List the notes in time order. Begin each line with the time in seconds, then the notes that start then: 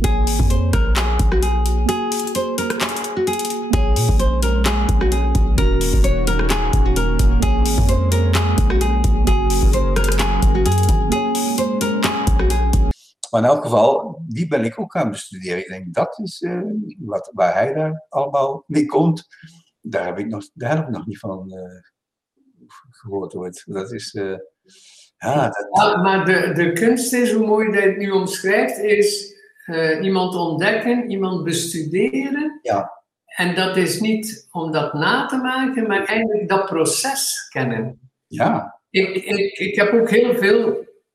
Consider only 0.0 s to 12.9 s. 0.01 A#1 A#3 G#4, kick, closed hi-hat
0.07 C#5
0.27 G#1, open hi-hat
0.39 F2, kick
0.50 C5, closed hi-hat
0.73 A#1 A#4, kick, cross-stick, closed hi-hat
0.96 G#4, clap, closed hi-hat
1.19 A#1, kick, closed hi-hat
1.32 F#4, cross-stick
1.42 G#4, closed hi-hat
1.66 closed hi-hat
1.86 A#3 F#4 G#4, closed hi-hat
1.92 G#4
2.12 closed hi-hat, open hi-hat
2.19 closed hi-hat
2.27 closed hi-hat
2.35 C5, closed hi-hat
2.58 A#4, closed hi-hat
2.70 cross-stick, closed hi-hat
2.81 G#4, clap, closed hi-hat
2.89 closed hi-hat
2.96 closed hi-hat
3.04 closed hi-hat
3.17 F#4
3.27 G#4, closed hi-hat
3.33 closed hi-hat
3.39 closed hi-hat
3.45 closed hi-hat
3.50 closed hi-hat
3.70 A#1 G#3 A#3 C#4 G#4, kick, closed hi-hat
3.76 C#5
3.96 A#2, open hi-hat
4.09 A#1, kick
4.19 C5, closed hi-hat
4.42 A#4, closed hi-hat
4.66 G#4, clap, closed hi-hat
4.89 A#1, kick, closed hi-hat
5.01 F#4, cross-stick
5.11 G#4, closed hi-hat
5.35 A#1, kick, closed hi-hat
5.55 D#1 D#3 C#4 F#4 A#4, kick, closed hi-hat
5.61 F#4
5.81 open hi-hat
5.93 D#1, kick
6.04 C#5, closed hi-hat
6.27 A#4, closed hi-hat
6.39 cross-stick
6.50 G#4, clap, closed hi-hat
6.73 D#1, kick, closed hi-hat
6.86 F#4
6.96 A#4, closed hi-hat
7.19 D#1, kick, closed hi-hat
7.40 A#1 G#3 A#3 G#4, kick, closed hi-hat
7.46 C#5
7.66 G#1, open hi-hat
7.78 F2, kick
7.89 C5, closed hi-hat
8.12 A#4, closed hi-hat
8.35 G#4, clap, closed hi-hat
8.58 A#1, kick, closed hi-hat
8.70 F#4, cross-stick
8.81 G#4, closed hi-hat
9.04 A#1, kick, closed hi-hat
9.24 F#1 F#3 A#3 C#4 F#4 G#4 A#4, kick, closed hi-hat
9.30 G#4
9.50 open hi-hat
9.63 F#1, kick
9.73 C5, closed hi-hat
9.96 A#4, cross-stick, closed hi-hat
10.04 closed hi-hat
10.09 cross-stick, closed hi-hat
10.19 G#4, clap, closed hi-hat
10.42 F#1, kick, closed hi-hat
10.55 F#4
10.66 F#2 G#4, closed hi-hat
10.72 closed hi-hat
10.78 closed hi-hat
10.83 closed hi-hat
10.89 G#1, kick, closed hi-hat
11.09 G#3 A#3 G#4, closed hi-hat
11.15 C#5
11.35 open hi-hat
11.58 C5, closed hi-hat
11.81 A#4, closed hi-hat
12.04 G#4, clap, closed hi-hat
12.27 A#1, kick, closed hi-hat
12.39 F#4, cross-stick
12.50 G#4, closed hi-hat
12.73 A#1, kick, closed hi-hat